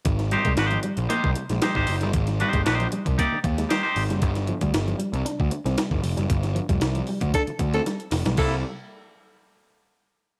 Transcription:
0.05 G#1, kick, closed hi-hat
0.19 muted clean electric guitar stroke, snare, closed hi-hat
0.31 G3 D#4 G4 C5, closed hi-hat
0.45 C2 G#3, kick, closed hi-hat
0.57 G#1 D#4 G4 C5, muted clean electric guitar stroke, snare, closed hi-hat
0.71 F3, closed hi-hat
0.83 G3, closed hi-hat
0.97 A#1, closed hi-hat
1.09 A#3 D#4 G4 C5, snare, closed hi-hat
1.24 C2, kick
1.35 muted clean electric guitar stroke, closed hi-hat
1.49 A#1 G#3, snare, closed hi-hat
1.62 G3 D#4 G4 C5, snare, closed hi-hat
1.75 G#1 D#4 G4 C5, kick
1.87 F#1, muted clean electric guitar stroke, open hi-hat
2.01 G1 G3, snare, closed hi-hat
2.13 G#1, kick, closed hi-hat
2.27 muted clean electric guitar stroke, snare, closed hi-hat
2.40 G3 D#4 G4 C5, closed hi-hat
2.53 G1 G#3, kick, closed hi-hat
2.65 A#1 D#4 G4 C5, muted clean electric guitar stroke, snare, closed hi-hat
2.80 F3, closed hi-hat
2.92 G3, closed hi-hat
3.06 C2, kick, closed hi-hat
3.18 A#3 D#4 G4 D5, kick, snare, closed hi-hat
3.32 muted picked electric bass stroke
3.44 D#2, muted clean electric guitar stroke, kick, closed hi-hat
3.58 G#3, snare, closed hi-hat
3.69 G3 D#4 G4 C5, snare, closed hi-hat
3.83 D#4 G4 C5
3.96 G#1, muted clean electric guitar stroke, open hi-hat
4.09 F#1 G3, snare, closed hi-hat
4.22 G1, kick, closed hi-hat
4.35 muted clean electric guitar stroke, snare, closed hi-hat
4.47 F3, closed hi-hat
4.61 D2 G3, kick, closed hi-hat
4.74 G1, muted clean electric guitar stroke, snare, closed hi-hat
4.88 F3, closed hi-hat
4.99 G3, closed hi-hat
5.13 C2, closed hi-hat
5.25 D4, snare, closed hi-hat
5.40 D2, kick
5.51 muted clean electric guitar stroke, closed hi-hat
5.65 C2 C4, snare, closed hi-hat
5.78 G3, snare, closed hi-hat
5.91 G1, kick
6.04 F1, muted clean electric guitar stroke, open hi-hat
6.17 F#1 G3, snare, closed hi-hat
6.30 G1, kick, closed hi-hat
6.43 muted clean electric guitar stroke, snare, closed hi-hat
6.55 F3, closed hi-hat
6.69 F1 G3, kick, closed hi-hat
6.81 C2, muted clean electric guitar stroke, snare, closed hi-hat
6.95 F3, closed hi-hat
7.07 G3, open hi-hat
7.21 D2, kick, closed hi-hat
7.34 D4 A4, kick, snare, closed hi-hat
7.47 muted picked electric bass stroke, closed hi-hat
7.59 D2, muted clean electric guitar stroke, kick, closed hi-hat
7.74 C4 A4, snare, closed hi-hat
7.86 G3, snare, closed hi-hat
8.00 closed hi-hat
8.11 F1, muted clean electric guitar stroke, snare, open hi-hat
8.25 B1 G3, snare, closed hi-hat
8.37 C2 G3 A#3 E4 A4, kick, crash

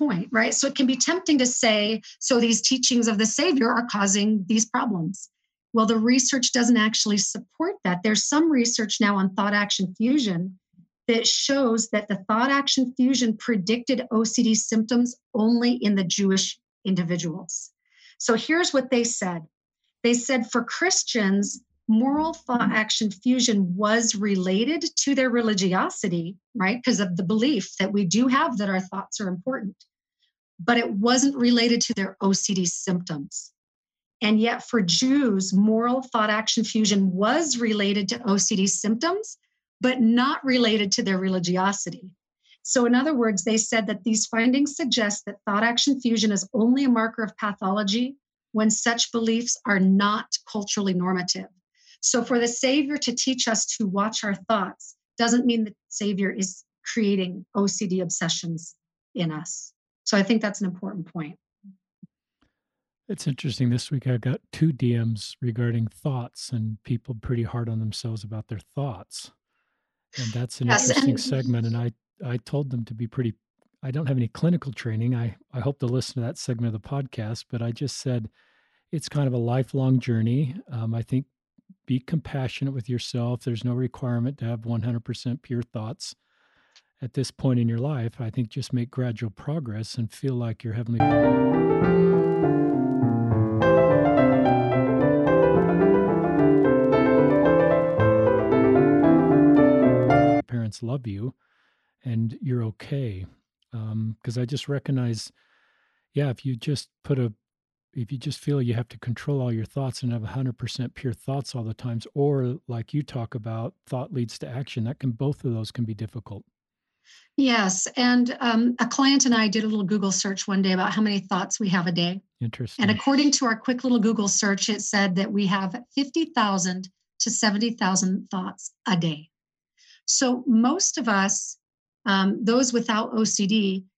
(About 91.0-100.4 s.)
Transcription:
Already playing: D3
91.10 D5
91.22 C3 A#4
91.51 E3 G4
91.70 A4
91.81 F3 G4
92.13 E3
92.42 D3 F4
92.73 C3
93.02 A#2
93.31 A2
93.60 E3 G4 C5
93.77 C5 E5
93.88 D3 B4 D5
94.05 D5 F5
94.16 C3 C5 E5
94.32 D5 F5
94.44 B2 E5 G5
94.71 C3 C5 E5
94.87 A4 C5
94.99 D3 B4 D5
95.26 E3 G4 C5
95.43 G4 B4
95.54 F3 F4 A4
95.69 D4 F4
95.79 G3 E4 G4
95.94 G4 B4
96.08 E3 F4 A4
96.24 D4 F4
96.37 D3 E4 G4
96.64 C3 A4 C5
96.91 C3 E4 A4
97.06 A4 C5
97.17 D3 G4 B4
97.30 B4 D5
97.43 E3 A4 C5
97.59 B4 D5
97.71 C5 E5
97.98 A2 A4 C5
98.26 G4 B4
98.39 E4 G4
98.50 C3 E4 A4
98.64 E4 G4
98.75 D3 D4 F4
99.02 E3 C4 E4
99.18 E4 G4
99.29 D3 D4 F4
99.55 C3 A4 D5
99.82 B2 C5 E5
100.08 D3 D5 F5

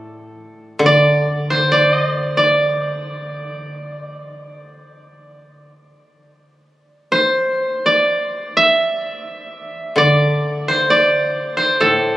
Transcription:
Already playing: A2
0.79 D3
0.86 D5
1.50 C5
1.72 D5
2.37 D5
4.04 D#5
4.50 D5
4.99 D#5
5.45 D5
7.12 C5
7.86 D5
8.57 E5
9.96 D3 D5
10.68 C5
10.90 D5
11.57 C5
11.80 A2 A4

